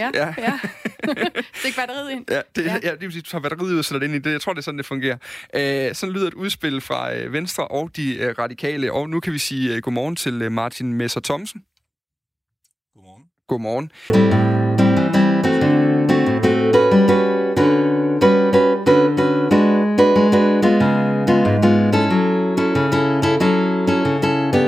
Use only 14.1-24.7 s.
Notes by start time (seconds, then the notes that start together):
Already playing: A2
14.13 G3 C4 E4
14.31 A2
14.78 G3 C4 E4
14.96 E3
15.13 G3 C4 E4
15.43 A3 C4 F#4
15.61 D3
16.09 A3 C4 F#4
16.26 A2
16.43 A3 C4 F#4
16.73 C#4 F#4 B4
16.91 G3
17.08 C#4 F#4 B4
17.56 D3 C#4 F#4 B4
18.21 G3 C#4 F#4 B4
18.53 C#4 F#4 B4
18.86 D3 C#4 F#4 B4
19.17 C#4 F#4 B4
19.51 G#3 D4 F#4 B4
19.98 D4 F#4 B4
20.16 G#3
20.32 D4 F#4 B4
20.62 G#3 B3 F4
20.80 C#3
21.27 G#3 B3 F4
21.45 G#2
21.62 G#3 B3 F4
21.92 C#4 E4 A4
22.10 F#3
22.57 C#4 E4 A4
22.75 C#3
22.92 C#4 E4 A4
23.22 C#4 E4 A4
23.40 F#3 C#4 E4 A4
23.87 C#4 E4 A4
24.05 C#3
24.22 C#4 E4 A4
24.53 B3 D4 G4